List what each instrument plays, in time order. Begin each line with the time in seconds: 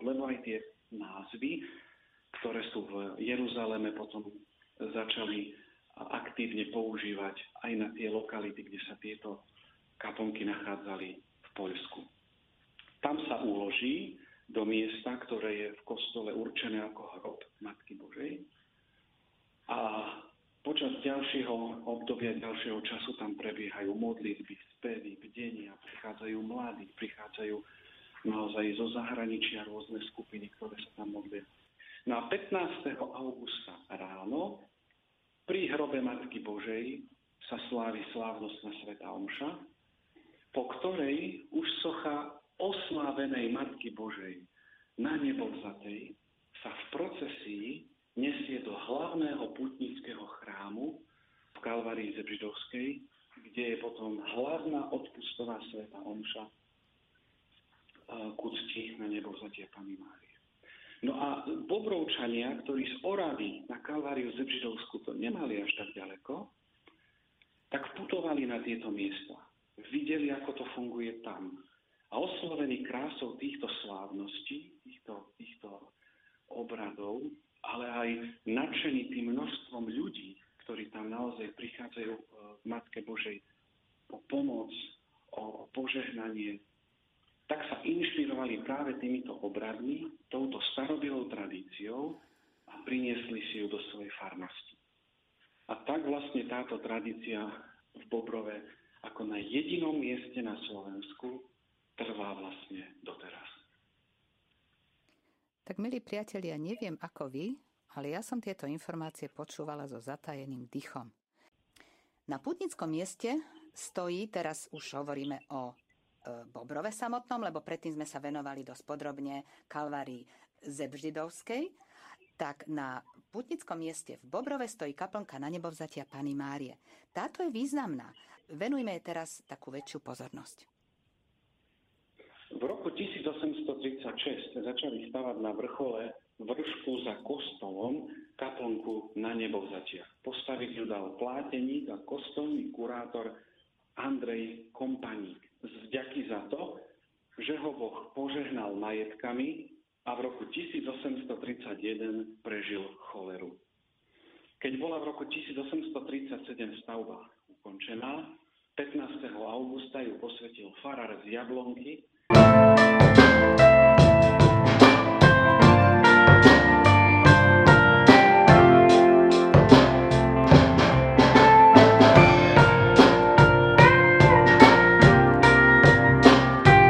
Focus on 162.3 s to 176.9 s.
Already playing: clean electric guitar F3 A3 D4
162.32 fingered electric bass A1, clean electric guitar A2 E4 E5, synth keys A3 A#3 E4, kick, closed hi-hat
162.37 synth keys C4 A4
162.59 clean electric guitar A3
162.76 clean electric guitar E4 D5, closed hi-hat
163.00 fingered electric bass A1, clean electric guitar C4, kick, closed hi-hat
163.15 fingered electric bass E2, clean electric guitar E3 C5, snare, closed hi-hat
163.42 clean electric guitar E4
163.57 fingered electric bass C2, clean electric guitar C4 E5, closed hi-hat
163.82 clean electric guitar E4
163.98 fingered electric bass E2, clean electric guitar A2 E4, kick, closed hi-hat
164.22 clean electric guitar A3, closed hi-hat
164.40 fingered electric bass A1, clean electric guitar E4, kick, closed hi-hat
164.64 clean electric guitar C4, snare
164.79 clean electric guitar E3 D5, snare, closed hi-hat
165.05 clean electric guitar E4
165.21 fingered electric bass F1, clean electric guitar C4 C5, kick, closed hi-hat
165.45 clean electric guitar E4
165.59 fingered electric bass G1, clean electric guitar G2 D4, synth keys A#3 D4 F4, kick, closed hi-hat
165.64 synth keys A5
165.86 clean electric guitar F3
166.03 clean electric guitar D4 A#4, closed hi-hat
166.27 fingered electric bass G1, clean electric guitar A#3, kick
166.42 fingered electric bass D2, clean electric guitar D3, snare, closed hi-hat
166.67 clean electric guitar D4
166.84 fingered electric bass G1, clean electric guitar A#3 D5, closed hi-hat
167.08 clean electric guitar D4
167.24 fingered electric bass G1, clean electric guitar G2 D4 C5, kick, closed hi-hat
167.49 clean electric guitar F3
167.66 fingered electric bass F1, clean electric guitar D4 A#4, kick, closed hi-hat
167.90 clean electric guitar A#3
168.06 clean electric guitar D3 G4, snare, closed hi-hat
168.31 clean electric guitar D4
168.47 fingered electric bass F1, clean electric guitar F2 F4, synth keys A3 C4 E5, kick, closed hi-hat
168.51 synth keys F4
168.58 synth keys G4
168.72 clean electric guitar C4
168.89 clean electric guitar F2 C4, closed hi-hat
169.30 clean electric guitar C4, closed hi-hat
169.54 fingered electric bass F1, clean electric guitar A3, kick
169.69 fingered electric bass C2, clean electric guitar C3, snare, closed hi-hat
169.95 clean electric guitar C4
170.11 fingered electric bass C2, clean electric guitar A3, closed hi-hat
170.36 clean electric guitar C4
170.51 fingered electric bass E2, clean electric guitar C4, kick, snare
170.76 clean electric guitar E3, snare
170.92 fingered electric bass C2, clean electric guitar C4
171.17 clean electric guitar A3, snare
171.34 clean electric guitar C3 A4, synth keys A5, snare
171.58 clean electric guitar C4
171.73 fingered electric bass A1, synth keys A3 C4 E4 A4 E5, clean electric guitar A3, snare
171.99 clean electric guitar C4, snare
172.13 fingered electric bass A#1, clean electric guitar A#2, synth keys C4 D4 F4, kick, crash
172.17 clean electric guitar D5, synth keys A5
172.56 clean electric guitar F3 A#4, kick, closed hi-hat
172.80 fingered electric bass A#1
172.96 clean electric guitar D4, snare, closed hi-hat
173.38 fingered electric bass A#1, clean electric guitar A#4, kick, closed hi-hat
173.78 fingered electric bass A#2, clean electric guitar F3 C5, kick, closed hi-hat
174.20 fingered electric bass A#1, clean electric guitar D4, kick, closed hi-hat
174.35 clean electric guitar A#4
174.45 snare
174.59 fingered electric bass A#1, clean electric guitar F3 A#4, snare, closed hi-hat
174.99 fingered electric bass C2, clean electric guitar C3, synth keys A#3 D4 F4, kick, closed hi-hat
175.04 synth keys G4
175.42 fingered electric bass C2, clean electric guitar C3 A#4, closed hi-hat
175.83 clean electric guitar A#3, kick, closed hi-hat
176.08 fingered electric bass C2
176.23 clean electric guitar G4, snare, closed hi-hat
176.65 fingered electric bass A#1, clean electric guitar F4 G4, kick, closed hi-hat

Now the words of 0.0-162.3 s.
lebo aj tie názvy, ktoré sú v Jeruzaleme, potom začali aktívne používať aj na tie lokality, kde sa tieto kaponky nachádzali v Poľsku. Tam sa uloží do miesta, ktoré je v kostole určené ako hrob Matky Božej. A Počas ďalšieho obdobia, ďalšieho času tam prebiehajú modlitby, spevy, bdenia, prichádzajú mladí, prichádzajú naozaj zo zahraničia rôzne skupiny, ktoré sa tam modlia. No a 15. augusta ráno pri hrobe Matky Božej sa slávi slávnostná Sveta Omša, po ktorej už socha oslávenej Matky Božej na nebo vzatej sa v procesii nesie do hlavného putnického chrámu v Kalvarii Zebžidovskej kde je potom hlavná odpustová sveta omša ku cti na nebo zatia Pany Márie. No a Bobrovčania, ktorí z Oravy na Kalváriu Zebžidovsku to nemali až tak ďaleko, tak putovali na tieto miesta. Videli, ako to funguje tam. A oslovení krásou týchto slávností, týchto, týchto obradov, ale aj nadšení tým množstvom ľudí, ktorí tam naozaj prichádzajú k e, Matke Božej o pomoc, o požehnanie, tak sa inšpirovali práve týmito obradmi, touto starobilou tradíciou a priniesli si ju do svojej farnosti. A tak vlastne táto tradícia v Bobrove ako na jedinom mieste na Slovensku trvá vlastne doteraz. Tak milí priatelia, neviem ako vy, ale ja som tieto informácie počúvala so zatajeným dychom. Na putnickom mieste stojí, teraz už hovoríme o e, Bobrove samotnom, lebo predtým sme sa venovali dosť podrobne Kalvárii Zebždidovskej, tak na putnickom mieste v Bobrove stojí kaplnka na nebovzatia Pany Márie. Táto je významná. Venujme jej teraz takú väčšiu pozornosť. Roku 1836 začali stavať na vrchole vršku za kostolom kaplnku na nebovzatia. Postaviť ju dal pláteník a kostolný kurátor Andrej Kompaník. Vďaky za to, že ho Boh požehnal majetkami a v roku 1831 prežil choleru. Keď bola v roku 1837 stavba ukončená, 15. augusta ju posvetil farár z Jablonky